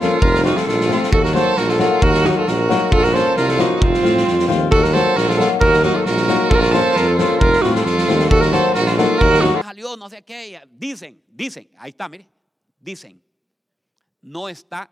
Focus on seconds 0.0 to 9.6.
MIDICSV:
0, 0, Header, 1, 6, 480
1, 0, Start_track
1, 0, Tempo, 450113
1, 232, Time_signature, 2, 2, 24, 8
1, 10254, End_track
2, 0, Start_track
2, 0, Title_t, "Alto saxophone"
2, 0, Program_c, 0, 65
2, 11, Note_on_c, 0, 69, 89
2, 232, Note_on_c, 0, 70, 116
2, 248, Note_off_c, 0, 69, 0
2, 466, Note_off_c, 0, 70, 0
2, 472, Note_on_c, 0, 66, 78
2, 613, Note_on_c, 0, 69, 72
2, 629, Note_off_c, 0, 66, 0
2, 709, Note_off_c, 0, 69, 0
2, 715, Note_on_c, 0, 69, 84
2, 1163, Note_off_c, 0, 69, 0
2, 1206, Note_on_c, 0, 69, 106
2, 1320, Note_off_c, 0, 69, 0
2, 1327, Note_on_c, 0, 70, 69
2, 1427, Note_off_c, 0, 70, 0
2, 1433, Note_on_c, 0, 72, 80
2, 1680, Note_on_c, 0, 70, 77
2, 1696, Note_off_c, 0, 72, 0
2, 1807, Note_on_c, 0, 69, 85
2, 1823, Note_off_c, 0, 70, 0
2, 1919, Note_off_c, 0, 69, 0
2, 1932, Note_on_c, 0, 69, 93
2, 2154, Note_on_c, 0, 70, 116
2, 2170, Note_off_c, 0, 69, 0
2, 2415, Note_on_c, 0, 66, 75
2, 2431, Note_off_c, 0, 70, 0
2, 2533, Note_off_c, 0, 66, 0
2, 2540, Note_on_c, 0, 69, 73
2, 2650, Note_on_c, 0, 70, 73
2, 2666, Note_off_c, 0, 69, 0
2, 3114, Note_on_c, 0, 69, 110
2, 3130, Note_off_c, 0, 70, 0
2, 3243, Note_on_c, 0, 70, 73
2, 3259, Note_off_c, 0, 69, 0
2, 3345, Note_on_c, 0, 72, 81
2, 3361, Note_off_c, 0, 70, 0
2, 3593, Note_off_c, 0, 72, 0
2, 3600, Note_on_c, 0, 70, 76
2, 3734, Note_on_c, 0, 69, 73
2, 3750, Note_off_c, 0, 70, 0
2, 3847, Note_on_c, 0, 66, 78
2, 3863, Note_off_c, 0, 69, 0
2, 4088, Note_on_c, 0, 65, 96
2, 4104, Note_off_c, 0, 66, 0
2, 4804, Note_off_c, 0, 65, 0
2, 5030, Note_on_c, 0, 69, 127
2, 5157, Note_on_c, 0, 70, 80
2, 5173, Note_off_c, 0, 69, 0
2, 5266, Note_on_c, 0, 72, 84
2, 5282, Note_off_c, 0, 70, 0
2, 5506, Note_on_c, 0, 70, 80
2, 5522, Note_off_c, 0, 72, 0
2, 5633, Note_on_c, 0, 69, 72
2, 5649, Note_off_c, 0, 70, 0
2, 5723, Note_off_c, 0, 69, 0
2, 5729, Note_on_c, 0, 69, 85
2, 5844, Note_off_c, 0, 69, 0
2, 5980, Note_on_c, 0, 70, 127
2, 6211, Note_off_c, 0, 70, 0
2, 6235, Note_on_c, 0, 66, 89
2, 6363, Note_on_c, 0, 69, 82
2, 6379, Note_off_c, 0, 66, 0
2, 6454, Note_off_c, 0, 69, 0
2, 6461, Note_on_c, 0, 70, 90
2, 6927, Note_on_c, 0, 69, 127
2, 6943, Note_off_c, 0, 70, 0
2, 6986, Note_on_c, 0, 70, 102
2, 7002, Note_off_c, 0, 69, 0
2, 7012, Note_off_c, 0, 70, 0
2, 7060, Note_on_c, 0, 70, 75
2, 7186, Note_on_c, 0, 72, 88
2, 7202, Note_off_c, 0, 70, 0
2, 7428, Note_on_c, 0, 70, 88
2, 7444, Note_off_c, 0, 72, 0
2, 7551, Note_on_c, 0, 69, 87
2, 7567, Note_off_c, 0, 70, 0
2, 7657, Note_off_c, 0, 69, 0
2, 7663, Note_on_c, 0, 69, 86
2, 7888, Note_on_c, 0, 70, 107
2, 7904, Note_off_c, 0, 69, 0
2, 8125, Note_on_c, 0, 66, 90
2, 8141, Note_off_c, 0, 70, 0
2, 8267, Note_off_c, 0, 66, 0
2, 8272, Note_on_c, 0, 69, 75
2, 8374, Note_off_c, 0, 69, 0
2, 8381, Note_on_c, 0, 69, 81
2, 8833, Note_off_c, 0, 69, 0
2, 8854, Note_on_c, 0, 69, 124
2, 8970, Note_on_c, 0, 70, 83
2, 8986, Note_off_c, 0, 69, 0
2, 9091, Note_on_c, 0, 72, 82
2, 9107, Note_off_c, 0, 70, 0
2, 9323, Note_off_c, 0, 72, 0
2, 9329, Note_on_c, 0, 70, 73
2, 9436, Note_off_c, 0, 70, 0
2, 9436, Note_on_c, 0, 70, 59
2, 9463, Note_off_c, 0, 70, 0
2, 9568, Note_on_c, 0, 69, 92
2, 9796, Note_on_c, 0, 70, 118
2, 9812, Note_off_c, 0, 69, 0
2, 10034, Note_on_c, 0, 66, 90
2, 10050, Note_off_c, 0, 70, 0
2, 10183, Note_on_c, 0, 69, 66
2, 10199, Note_off_c, 0, 66, 0
2, 10254, Note_off_c, 0, 69, 0
2, 10254, End_track
3, 0, Start_track
3, 0, Title_t, "Violin"
3, 0, Program_c, 1, 40
3, 0, Note_on_c, 1, 65, 72
3, 235, Note_off_c, 1, 65, 0
3, 235, Note_on_c, 1, 65, 94
3, 467, Note_off_c, 1, 65, 0
3, 473, Note_on_c, 1, 63, 75
3, 601, Note_on_c, 1, 65, 60
3, 617, Note_off_c, 1, 63, 0
3, 708, Note_off_c, 1, 65, 0
3, 714, Note_on_c, 1, 65, 70
3, 1162, Note_off_c, 1, 65, 0
3, 1190, Note_on_c, 1, 66, 75
3, 1311, Note_off_c, 1, 66, 0
3, 1316, Note_on_c, 1, 66, 73
3, 1425, Note_off_c, 1, 66, 0
3, 1439, Note_on_c, 1, 69, 77
3, 1682, Note_on_c, 1, 66, 72
3, 1698, Note_off_c, 1, 69, 0
3, 1804, Note_on_c, 1, 65, 72
3, 1820, Note_off_c, 1, 66, 0
3, 1917, Note_off_c, 1, 65, 0
3, 1928, Note_on_c, 1, 65, 71
3, 2156, Note_on_c, 1, 66, 92
3, 2172, Note_off_c, 1, 65, 0
3, 2401, Note_on_c, 1, 63, 61
3, 2417, Note_off_c, 1, 66, 0
3, 2520, Note_off_c, 1, 63, 0
3, 2526, Note_on_c, 1, 65, 64
3, 2635, Note_on_c, 1, 66, 73
3, 2651, Note_off_c, 1, 65, 0
3, 3112, Note_on_c, 1, 65, 100
3, 3128, Note_off_c, 1, 66, 0
3, 3233, Note_on_c, 1, 66, 69
3, 3249, Note_off_c, 1, 65, 0
3, 3358, Note_on_c, 1, 69, 74
3, 3374, Note_off_c, 1, 66, 0
3, 3591, Note_off_c, 1, 69, 0
3, 3597, Note_on_c, 1, 65, 70
3, 3719, Note_off_c, 1, 65, 0
3, 3719, Note_on_c, 1, 65, 78
3, 3838, Note_on_c, 1, 63, 65
3, 3854, Note_off_c, 1, 65, 0
3, 4063, Note_on_c, 1, 60, 81
3, 4079, Note_off_c, 1, 63, 0
3, 4791, Note_off_c, 1, 60, 0
3, 5027, Note_on_c, 1, 66, 96
3, 5149, Note_off_c, 1, 66, 0
3, 5149, Note_on_c, 1, 66, 79
3, 5262, Note_on_c, 1, 69, 85
3, 5278, Note_off_c, 1, 66, 0
3, 5507, Note_on_c, 1, 66, 82
3, 5523, Note_off_c, 1, 69, 0
3, 5643, Note_on_c, 1, 65, 78
3, 5659, Note_off_c, 1, 66, 0
3, 5748, Note_off_c, 1, 65, 0
3, 5755, Note_on_c, 1, 65, 71
3, 5863, Note_off_c, 1, 65, 0
3, 5975, Note_on_c, 1, 66, 92
3, 6209, Note_off_c, 1, 66, 0
3, 6217, Note_on_c, 1, 63, 78
3, 6335, Note_on_c, 1, 65, 65
3, 6351, Note_off_c, 1, 63, 0
3, 6441, Note_off_c, 1, 65, 0
3, 6447, Note_on_c, 1, 66, 79
3, 6928, Note_on_c, 1, 65, 103
3, 6944, Note_off_c, 1, 66, 0
3, 6969, Note_on_c, 1, 66, 82
3, 6972, Note_off_c, 1, 65, 0
3, 6972, Note_on_c, 1, 65, 99
3, 6988, Note_off_c, 1, 66, 0
3, 7045, Note_on_c, 1, 66, 82
3, 7061, Note_off_c, 1, 65, 0
3, 7161, Note_on_c, 1, 69, 89
3, 7177, Note_off_c, 1, 66, 0
3, 7386, Note_on_c, 1, 65, 81
3, 7402, Note_off_c, 1, 69, 0
3, 7515, Note_off_c, 1, 65, 0
3, 7515, Note_on_c, 1, 65, 90
3, 7626, Note_off_c, 1, 65, 0
3, 7633, Note_on_c, 1, 65, 76
3, 7871, Note_off_c, 1, 65, 0
3, 7871, Note_on_c, 1, 65, 90
3, 8114, Note_on_c, 1, 63, 59
3, 8130, Note_off_c, 1, 65, 0
3, 8236, Note_off_c, 1, 63, 0
3, 8243, Note_on_c, 1, 65, 65
3, 8343, Note_off_c, 1, 65, 0
3, 8350, Note_on_c, 1, 65, 74
3, 8816, Note_off_c, 1, 65, 0
3, 8847, Note_on_c, 1, 66, 82
3, 8980, Note_off_c, 1, 66, 0
3, 8980, Note_on_c, 1, 66, 75
3, 9096, Note_on_c, 1, 69, 75
3, 9112, Note_off_c, 1, 66, 0
3, 9318, Note_off_c, 1, 69, 0
3, 9324, Note_on_c, 1, 66, 85
3, 9449, Note_off_c, 1, 66, 0
3, 9449, Note_on_c, 1, 66, 53
3, 9457, Note_on_c, 1, 65, 73
3, 9473, Note_off_c, 1, 66, 0
3, 9559, Note_off_c, 1, 65, 0
3, 9565, Note_on_c, 1, 65, 80
3, 9812, Note_on_c, 1, 66, 100
3, 9828, Note_off_c, 1, 65, 0
3, 10054, Note_on_c, 1, 63, 74
3, 10070, Note_off_c, 1, 66, 0
3, 10191, Note_on_c, 1, 65, 76
3, 10207, Note_off_c, 1, 63, 0
3, 10254, Note_off_c, 1, 65, 0
3, 10254, End_track
4, 0, Start_track
4, 0, Title_t, "Nylon-string guitar"
4, 0, Program_c, 2, 24
4, 0, Note_on_c, 2, 53, 64
4, 0, Note_on_c, 2, 58, 60
4, 0, Note_on_c, 2, 61, 57
4, 0, Note_on_c, 2, 65, 72
4, 176, Note_off_c, 2, 53, 0
4, 181, Note_off_c, 2, 58, 0
4, 185, Note_off_c, 2, 61, 0
4, 188, Note_off_c, 2, 65, 0
4, 460, Note_on_c, 2, 53, 50
4, 464, Note_on_c, 2, 57, 50
4, 472, Note_on_c, 2, 60, 55
4, 476, Note_on_c, 2, 65, 67
4, 661, Note_off_c, 2, 53, 0
4, 664, Note_off_c, 2, 57, 0
4, 668, Note_off_c, 2, 60, 0
4, 668, Note_off_c, 2, 65, 0
4, 946, Note_on_c, 2, 53, 70
4, 955, Note_on_c, 2, 57, 60
4, 964, Note_on_c, 2, 60, 61
4, 968, Note_on_c, 2, 65, 63
4, 1145, Note_off_c, 2, 53, 0
4, 1150, Note_off_c, 2, 57, 0
4, 1154, Note_off_c, 2, 60, 0
4, 1156, Note_off_c, 2, 65, 0
4, 1423, Note_on_c, 2, 54, 61
4, 1430, Note_on_c, 2, 58, 54
4, 1438, Note_on_c, 2, 63, 50
4, 1445, Note_on_c, 2, 66, 68
4, 1625, Note_off_c, 2, 54, 0
4, 1629, Note_off_c, 2, 58, 0
4, 1630, Note_off_c, 2, 63, 0
4, 1635, Note_off_c, 2, 66, 0
4, 1906, Note_on_c, 2, 54, 67
4, 1913, Note_on_c, 2, 58, 60
4, 1915, Note_on_c, 2, 63, 58
4, 1927, Note_on_c, 2, 66, 62
4, 2107, Note_off_c, 2, 54, 0
4, 2108, Note_off_c, 2, 58, 0
4, 2111, Note_off_c, 2, 63, 0
4, 2117, Note_off_c, 2, 66, 0
4, 2389, Note_on_c, 2, 54, 60
4, 2395, Note_on_c, 2, 58, 48
4, 2401, Note_on_c, 2, 63, 50
4, 2408, Note_on_c, 2, 66, 69
4, 2588, Note_off_c, 2, 54, 0
4, 2591, Note_off_c, 2, 58, 0
4, 2594, Note_off_c, 2, 63, 0
4, 2598, Note_off_c, 2, 66, 0
4, 2869, Note_on_c, 2, 54, 67
4, 2879, Note_on_c, 2, 58, 68
4, 2882, Note_on_c, 2, 63, 66
4, 2888, Note_on_c, 2, 66, 81
4, 3069, Note_off_c, 2, 54, 0
4, 3071, Note_off_c, 2, 58, 0
4, 3076, Note_off_c, 2, 63, 0
4, 3077, Note_off_c, 2, 66, 0
4, 3346, Note_on_c, 2, 53, 57
4, 3352, Note_on_c, 2, 58, 51
4, 3361, Note_on_c, 2, 61, 55
4, 3368, Note_on_c, 2, 65, 61
4, 3548, Note_off_c, 2, 53, 0
4, 3549, Note_off_c, 2, 58, 0
4, 3555, Note_off_c, 2, 61, 0
4, 3558, Note_off_c, 2, 65, 0
4, 3821, Note_on_c, 2, 53, 65
4, 3824, Note_on_c, 2, 58, 54
4, 3832, Note_on_c, 2, 61, 57
4, 3839, Note_on_c, 2, 65, 77
4, 4025, Note_off_c, 2, 53, 0
4, 4026, Note_off_c, 2, 58, 0
4, 4031, Note_off_c, 2, 61, 0
4, 4033, Note_off_c, 2, 65, 0
4, 4294, Note_on_c, 2, 53, 61
4, 4302, Note_on_c, 2, 57, 49
4, 4310, Note_on_c, 2, 60, 55
4, 4317, Note_on_c, 2, 65, 60
4, 4501, Note_off_c, 2, 53, 0
4, 4506, Note_off_c, 2, 57, 0
4, 4509, Note_off_c, 2, 60, 0
4, 4513, Note_off_c, 2, 65, 0
4, 4779, Note_on_c, 2, 53, 74
4, 4785, Note_on_c, 2, 57, 62
4, 4790, Note_on_c, 2, 60, 73
4, 4797, Note_on_c, 2, 65, 79
4, 4983, Note_off_c, 2, 53, 0
4, 4987, Note_off_c, 2, 57, 0
4, 4989, Note_off_c, 2, 60, 0
4, 4993, Note_off_c, 2, 65, 0
4, 5269, Note_on_c, 2, 54, 64
4, 5274, Note_on_c, 2, 58, 57
4, 5283, Note_on_c, 2, 63, 47
4, 5289, Note_on_c, 2, 66, 68
4, 5469, Note_off_c, 2, 54, 0
4, 5470, Note_off_c, 2, 58, 0
4, 5476, Note_off_c, 2, 63, 0
4, 5477, Note_off_c, 2, 66, 0
4, 5736, Note_on_c, 2, 54, 59
4, 5747, Note_on_c, 2, 58, 55
4, 5754, Note_on_c, 2, 63, 56
4, 5760, Note_on_c, 2, 66, 69
4, 5942, Note_off_c, 2, 54, 0
4, 5947, Note_off_c, 2, 58, 0
4, 5951, Note_off_c, 2, 63, 0
4, 5953, Note_off_c, 2, 66, 0
4, 6227, Note_on_c, 2, 54, 54
4, 6234, Note_on_c, 2, 58, 51
4, 6238, Note_on_c, 2, 63, 57
4, 6244, Note_on_c, 2, 66, 64
4, 6427, Note_off_c, 2, 54, 0
4, 6429, Note_off_c, 2, 58, 0
4, 6432, Note_off_c, 2, 63, 0
4, 6435, Note_off_c, 2, 66, 0
4, 6699, Note_on_c, 2, 54, 67
4, 6705, Note_on_c, 2, 58, 63
4, 6711, Note_on_c, 2, 63, 57
4, 6718, Note_on_c, 2, 66, 73
4, 6903, Note_off_c, 2, 54, 0
4, 6905, Note_off_c, 2, 58, 0
4, 6908, Note_off_c, 2, 63, 0
4, 6912, Note_off_c, 2, 66, 0
4, 7178, Note_on_c, 2, 53, 58
4, 7186, Note_on_c, 2, 58, 48
4, 7193, Note_on_c, 2, 61, 61
4, 7200, Note_on_c, 2, 65, 69
4, 7382, Note_off_c, 2, 53, 0
4, 7386, Note_off_c, 2, 58, 0
4, 7389, Note_off_c, 2, 61, 0
4, 7392, Note_off_c, 2, 65, 0
4, 7666, Note_on_c, 2, 53, 64
4, 7671, Note_on_c, 2, 58, 57
4, 7677, Note_on_c, 2, 61, 60
4, 7684, Note_on_c, 2, 65, 73
4, 7865, Note_off_c, 2, 53, 0
4, 7868, Note_off_c, 2, 58, 0
4, 7871, Note_off_c, 2, 61, 0
4, 7874, Note_off_c, 2, 65, 0
4, 8138, Note_on_c, 2, 53, 56
4, 8145, Note_on_c, 2, 57, 46
4, 8153, Note_on_c, 2, 60, 54
4, 8158, Note_on_c, 2, 65, 62
4, 8341, Note_off_c, 2, 53, 0
4, 8344, Note_off_c, 2, 57, 0
4, 8348, Note_off_c, 2, 60, 0
4, 8351, Note_off_c, 2, 65, 0
4, 8610, Note_on_c, 2, 53, 65
4, 8619, Note_on_c, 2, 57, 56
4, 8626, Note_on_c, 2, 60, 59
4, 8636, Note_on_c, 2, 65, 60
4, 8816, Note_off_c, 2, 53, 0
4, 8821, Note_off_c, 2, 57, 0
4, 8824, Note_off_c, 2, 60, 0
4, 8829, Note_off_c, 2, 65, 0
4, 9093, Note_on_c, 2, 54, 58
4, 9100, Note_on_c, 2, 58, 56
4, 9105, Note_on_c, 2, 63, 48
4, 9112, Note_on_c, 2, 66, 66
4, 9297, Note_off_c, 2, 54, 0
4, 9301, Note_off_c, 2, 58, 0
4, 9303, Note_off_c, 2, 63, 0
4, 9307, Note_off_c, 2, 66, 0
4, 9571, Note_on_c, 2, 54, 64
4, 9578, Note_on_c, 2, 58, 61
4, 9586, Note_on_c, 2, 63, 64
4, 9592, Note_on_c, 2, 66, 71
4, 9776, Note_off_c, 2, 54, 0
4, 9780, Note_off_c, 2, 58, 0
4, 9782, Note_off_c, 2, 63, 0
4, 9786, Note_off_c, 2, 66, 0
4, 10060, Note_on_c, 2, 54, 59
4, 10067, Note_on_c, 2, 58, 55
4, 10072, Note_on_c, 2, 63, 50
4, 10079, Note_on_c, 2, 66, 70
4, 10254, Note_off_c, 2, 54, 0
4, 10254, Note_off_c, 2, 58, 0
4, 10254, Note_off_c, 2, 63, 0
4, 10254, Note_off_c, 2, 66, 0
4, 10254, End_track
5, 0, Start_track
5, 0, Title_t, "Tuba"
5, 0, Program_c, 3, 58
5, 231, Note_on_c, 3, 29, 111
5, 520, Note_off_c, 3, 29, 0
5, 712, Note_on_c, 3, 34, 88
5, 1001, Note_off_c, 3, 34, 0
5, 1189, Note_on_c, 3, 39, 84
5, 1480, Note_off_c, 3, 39, 0
5, 1688, Note_on_c, 3, 34, 82
5, 1973, Note_off_c, 3, 34, 0
5, 2160, Note_on_c, 3, 39, 106
5, 2448, Note_off_c, 3, 39, 0
5, 2631, Note_on_c, 3, 34, 87
5, 2922, Note_off_c, 3, 34, 0
5, 3107, Note_on_c, 3, 34, 94
5, 3399, Note_off_c, 3, 34, 0
5, 3590, Note_on_c, 3, 36, 87
5, 3881, Note_off_c, 3, 36, 0
5, 4064, Note_on_c, 3, 29, 92
5, 4213, Note_off_c, 3, 29, 0
5, 4308, Note_on_c, 3, 45, 68
5, 4529, Note_off_c, 3, 45, 0
5, 4553, Note_on_c, 3, 41, 81
5, 4772, Note_off_c, 3, 41, 0
5, 4788, Note_on_c, 3, 39, 76
5, 5009, Note_off_c, 3, 39, 0
5, 5019, Note_on_c, 3, 39, 98
5, 5313, Note_off_c, 3, 39, 0
5, 5503, Note_on_c, 3, 34, 89
5, 5796, Note_off_c, 3, 34, 0
5, 5987, Note_on_c, 3, 39, 106
5, 6278, Note_off_c, 3, 39, 0
5, 6473, Note_on_c, 3, 34, 90
5, 6762, Note_off_c, 3, 34, 0
5, 6952, Note_on_c, 3, 34, 114
5, 7241, Note_off_c, 3, 34, 0
5, 7429, Note_on_c, 3, 41, 89
5, 7719, Note_off_c, 3, 41, 0
5, 7899, Note_on_c, 3, 29, 98
5, 8048, Note_off_c, 3, 29, 0
5, 8143, Note_on_c, 3, 45, 74
5, 8364, Note_off_c, 3, 45, 0
5, 8378, Note_on_c, 3, 41, 81
5, 8601, Note_off_c, 3, 41, 0
5, 8627, Note_on_c, 3, 39, 91
5, 8846, Note_off_c, 3, 39, 0
5, 8859, Note_on_c, 3, 39, 94
5, 9151, Note_off_c, 3, 39, 0
5, 9347, Note_on_c, 3, 34, 91
5, 9636, Note_off_c, 3, 34, 0
5, 9825, Note_on_c, 3, 39, 99
5, 10115, Note_off_c, 3, 39, 0
5, 10254, End_track
6, 0, Start_track
6, 0, Title_t, "Drums"
6, 2, Note_on_c, 9, 38, 28
6, 109, Note_off_c, 9, 38, 0
6, 235, Note_on_c, 9, 36, 91
6, 342, Note_off_c, 9, 36, 0
6, 371, Note_on_c, 9, 38, 28
6, 478, Note_off_c, 9, 38, 0
6, 484, Note_on_c, 9, 38, 27
6, 590, Note_off_c, 9, 38, 0
6, 610, Note_on_c, 9, 38, 27
6, 716, Note_off_c, 9, 38, 0
6, 731, Note_on_c, 9, 38, 26
6, 838, Note_off_c, 9, 38, 0
6, 861, Note_on_c, 9, 38, 28
6, 967, Note_off_c, 9, 38, 0
6, 971, Note_on_c, 9, 38, 27
6, 1077, Note_off_c, 9, 38, 0
6, 1099, Note_on_c, 9, 38, 23
6, 1201, Note_on_c, 9, 36, 98
6, 1206, Note_off_c, 9, 38, 0
6, 1307, Note_off_c, 9, 36, 0
6, 1335, Note_on_c, 9, 38, 25
6, 1442, Note_off_c, 9, 38, 0
6, 1444, Note_on_c, 9, 38, 23
6, 1550, Note_off_c, 9, 38, 0
6, 1674, Note_on_c, 9, 38, 26
6, 1781, Note_off_c, 9, 38, 0
6, 1801, Note_on_c, 9, 38, 25
6, 1908, Note_off_c, 9, 38, 0
6, 1915, Note_on_c, 9, 38, 27
6, 2021, Note_off_c, 9, 38, 0
6, 2156, Note_on_c, 9, 36, 86
6, 2263, Note_off_c, 9, 36, 0
6, 2283, Note_on_c, 9, 38, 24
6, 2389, Note_off_c, 9, 38, 0
6, 2399, Note_on_c, 9, 38, 25
6, 2506, Note_off_c, 9, 38, 0
6, 2640, Note_on_c, 9, 38, 26
6, 2747, Note_off_c, 9, 38, 0
6, 2881, Note_on_c, 9, 38, 29
6, 2988, Note_off_c, 9, 38, 0
6, 3115, Note_on_c, 9, 36, 85
6, 3222, Note_off_c, 9, 36, 0
6, 3242, Note_on_c, 9, 38, 23
6, 3349, Note_off_c, 9, 38, 0
6, 3359, Note_on_c, 9, 38, 29
6, 3466, Note_off_c, 9, 38, 0
6, 3591, Note_on_c, 9, 38, 28
6, 3698, Note_off_c, 9, 38, 0
6, 3716, Note_on_c, 9, 38, 30
6, 3823, Note_off_c, 9, 38, 0
6, 3825, Note_on_c, 9, 38, 33
6, 3931, Note_off_c, 9, 38, 0
6, 4071, Note_on_c, 9, 36, 96
6, 4178, Note_off_c, 9, 36, 0
6, 4202, Note_on_c, 9, 38, 26
6, 4308, Note_off_c, 9, 38, 0
6, 4316, Note_on_c, 9, 38, 27
6, 4422, Note_off_c, 9, 38, 0
6, 4450, Note_on_c, 9, 38, 24
6, 4556, Note_off_c, 9, 38, 0
6, 4559, Note_on_c, 9, 38, 29
6, 4666, Note_off_c, 9, 38, 0
6, 4686, Note_on_c, 9, 38, 26
6, 4793, Note_off_c, 9, 38, 0
6, 4805, Note_on_c, 9, 38, 31
6, 4912, Note_off_c, 9, 38, 0
6, 5033, Note_on_c, 9, 36, 87
6, 5140, Note_off_c, 9, 36, 0
6, 5165, Note_on_c, 9, 38, 28
6, 5272, Note_off_c, 9, 38, 0
6, 5278, Note_on_c, 9, 38, 28
6, 5384, Note_off_c, 9, 38, 0
6, 5523, Note_on_c, 9, 38, 29
6, 5630, Note_off_c, 9, 38, 0
6, 5651, Note_on_c, 9, 38, 27
6, 5757, Note_off_c, 9, 38, 0
6, 5760, Note_on_c, 9, 38, 33
6, 5866, Note_off_c, 9, 38, 0
6, 5987, Note_on_c, 9, 36, 89
6, 6094, Note_off_c, 9, 36, 0
6, 6117, Note_on_c, 9, 38, 27
6, 6217, Note_off_c, 9, 38, 0
6, 6217, Note_on_c, 9, 38, 26
6, 6324, Note_off_c, 9, 38, 0
6, 6461, Note_on_c, 9, 38, 29
6, 6568, Note_off_c, 9, 38, 0
6, 6581, Note_on_c, 9, 38, 28
6, 6687, Note_off_c, 9, 38, 0
6, 6700, Note_on_c, 9, 38, 30
6, 6806, Note_off_c, 9, 38, 0
6, 6943, Note_on_c, 9, 36, 97
6, 7050, Note_off_c, 9, 36, 0
6, 7067, Note_on_c, 9, 38, 27
6, 7173, Note_off_c, 9, 38, 0
6, 7178, Note_on_c, 9, 38, 26
6, 7285, Note_off_c, 9, 38, 0
6, 7422, Note_on_c, 9, 38, 29
6, 7528, Note_off_c, 9, 38, 0
6, 7662, Note_on_c, 9, 38, 30
6, 7769, Note_off_c, 9, 38, 0
6, 7905, Note_on_c, 9, 36, 89
6, 8012, Note_off_c, 9, 36, 0
6, 8029, Note_on_c, 9, 38, 25
6, 8136, Note_off_c, 9, 38, 0
6, 8145, Note_on_c, 9, 38, 23
6, 8251, Note_off_c, 9, 38, 0
6, 8266, Note_on_c, 9, 38, 26
6, 8373, Note_off_c, 9, 38, 0
6, 8381, Note_on_c, 9, 38, 25
6, 8488, Note_off_c, 9, 38, 0
6, 8511, Note_on_c, 9, 38, 28
6, 8618, Note_off_c, 9, 38, 0
6, 8623, Note_on_c, 9, 38, 28
6, 8730, Note_off_c, 9, 38, 0
6, 8738, Note_on_c, 9, 38, 23
6, 8844, Note_off_c, 9, 38, 0
6, 8862, Note_on_c, 9, 36, 92
6, 8969, Note_off_c, 9, 36, 0
6, 8980, Note_on_c, 9, 38, 23
6, 9087, Note_off_c, 9, 38, 0
6, 9094, Note_on_c, 9, 38, 25
6, 9201, Note_off_c, 9, 38, 0
6, 9329, Note_on_c, 9, 38, 28
6, 9435, Note_off_c, 9, 38, 0
6, 9459, Note_on_c, 9, 38, 27
6, 9566, Note_off_c, 9, 38, 0
6, 9577, Note_on_c, 9, 38, 26
6, 9684, Note_off_c, 9, 38, 0
6, 9823, Note_on_c, 9, 36, 73
6, 9930, Note_off_c, 9, 36, 0
6, 9956, Note_on_c, 9, 38, 23
6, 10063, Note_off_c, 9, 38, 0
6, 10068, Note_on_c, 9, 38, 22
6, 10174, Note_off_c, 9, 38, 0
6, 10254, End_track
0, 0, End_of_file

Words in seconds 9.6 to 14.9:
salió no sé qué. Dicen, dicen, ahí está, mire, dicen no está,